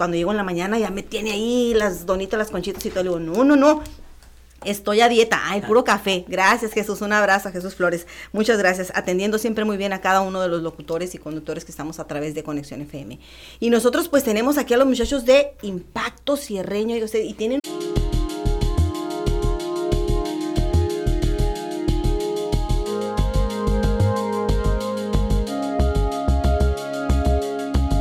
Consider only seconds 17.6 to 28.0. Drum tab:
HH |xxxxxxxxxxxxxxxx|xxxxxxxxxxxxxxxx|xxxxxxxxxxxxxxxx|xxxxxxxxxxxxxxxx|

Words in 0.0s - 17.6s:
Cuando llego en la mañana ya me tiene ahí las donitas, las conchitas y todo. Le digo, no, no, no, Estoy a dieta, ay, puro café. Gracias, Jesús. Un abrazo a Jesús Flores. Muchas gracias. Atendiendo siempre muy bien a cada uno de los locutores y conductores que estamos a través de Conexión FM. Y nosotros, pues, tenemos aquí a los muchachos de Impacto Sierreño y, usted- y tienen